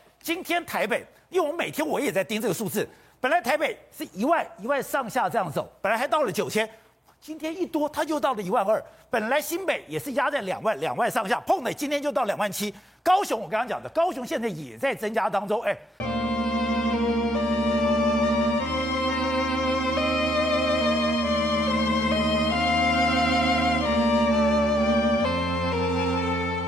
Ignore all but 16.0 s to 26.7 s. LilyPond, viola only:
\new Staff \with { instrumentName = "Viola" } { \time 6/8 \key bes \major \tempo 4. = 46 bes4. bes4. | c'4. c'8 c'8 bes8 | a4. c'4. | bes8 a8 bes8 c'4. | }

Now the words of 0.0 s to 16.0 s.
今天台北，因为我每天我也在盯这个数字。本来台北是一万一万上下这样走，本来还到了九千，今天一多，它就到了一万二。本来新北也是压在两万两万上下，碰的今天就到两万七。高雄我刚刚讲的，高雄现在也在增加当中，哎，